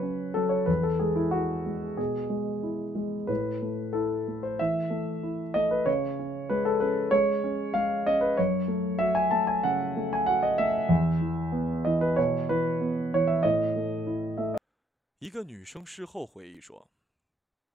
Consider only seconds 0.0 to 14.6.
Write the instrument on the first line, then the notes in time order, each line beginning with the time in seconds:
grand piano
Already playing: C#3 F#3 B4 C#5
0.03 C#4
0.34 F#3 A4
0.49 C#5
0.66 E2 B4
0.83 A4
0.99 G#3 G#4
1.16 E4
1.31 E4 F#4
1.66 G#3
1.97 B2 G#4
2.30 G#3
2.63 E4
2.95 G#3
3.27 A2 B4
3.62 A3
3.93 E4 A4
4.28 A3
4.43 C5
4.59 E3 E5
4.90 A3
5.23 E4
5.54 A3 D#5
5.71 B4
5.86 C#3 C#5
6.19 C#4
6.50 G#3 B4
6.65 A4
6.80 C#4 B4
7.11 G#3 C#5
7.44 C#4
7.74 G#3 F5
8.07 C#4 D#5
8.21 B4
8.37 F#2 C#5
8.68 A3
8.99 F#4 E5
9.15 G#5
9.31 A3 A5
9.47 G#5
9.63 C#3 F#5
9.97 A3
10.13 G#5
10.26 F#4 F#5
10.43 D#5
10.58 A3 E5
10.89 E2
11.21 E3
11.52 B3
11.85 E3 D#5
12.01 B4
12.16 B2 C#5
12.49 E3 B4
12.81 B3
13.14 E3 C#5
13.27 E5
13.43 A2 D#5
13.76 A3
14.07 E4
14.37 A3 E5
14.54 D#5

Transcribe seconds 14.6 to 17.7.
一个女生事后回忆说